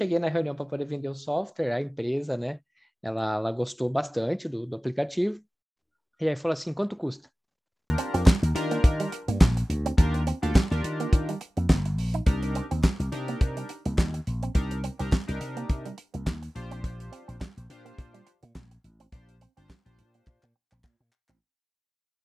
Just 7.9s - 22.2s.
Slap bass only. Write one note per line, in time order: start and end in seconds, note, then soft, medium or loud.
8.14 8.23 F2 loud
8.43 8.52 D#2 loud
8.55 8.76 D#3 loud
8.84 9.05 D#3 loud
9.28 9.38 G2 medium
9.41 9.62 A#1 medium
9.70 9.90 D2 medium
9.98 10.31 D#2 loud
10.43 10.52 D2 loud
10.71 10.80 D#2 loud
10.84 11.05 D#3 loud
11.13 11.33 D#3 loud
11.57 11.66 F2 loud
11.70 11.98 G1 loud
11.98 12.19 A#1 medium
12.27 12.59 C2 loud
12.71 12.81 D#2 medium
13.00 13.09 C2 loud
13.13 13.33 C3 loud
13.41 13.62 C3 loud
13.86 13.95 C2 loud
13.98 14.19 D#2 medium
14.27 14.48 A#1 loud
14.55 14.88 C2 loud
15.00 15.09 C2 medium
15.29 15.38 C2 loud
15.41 15.62 C3 loud
15.70 15.91 C3 loud
16.14 16.27 C2 medium
16.27 16.48 D#2 loud
16.55 17.09 A#1 loud
17.28 17.38 A#1 medium
17.57 17.66 A#1 loud
17.70 17.91 A#2 loud
17.98 18.19 A#2 loud
18.43 18.52 A#2 medium
18.55 18.76 A#1 medium
18.84 19.05 A1 medium
19.12 19.45 A#1 loud
19.57 19.66 G1 medium
19.86 20.00 A#1 loud
19.99 20.19 A#2 loud
20.27 20.39 A#2 loud
20.43 20.52 A#2 loud
20.72 20.81 A#1 medium
20.84 20.96 A#2 loud
21.00 21.09 A#2 medium
21.29 21.38 A1 loud